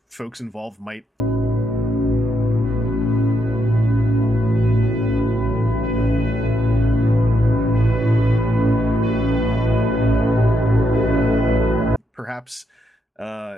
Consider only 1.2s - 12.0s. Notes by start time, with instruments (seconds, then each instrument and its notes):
Already playing: synth drone A1 A2, ambient pad A2 C#4 F#4 B4 D#5, synth texture B4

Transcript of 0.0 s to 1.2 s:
folks involved might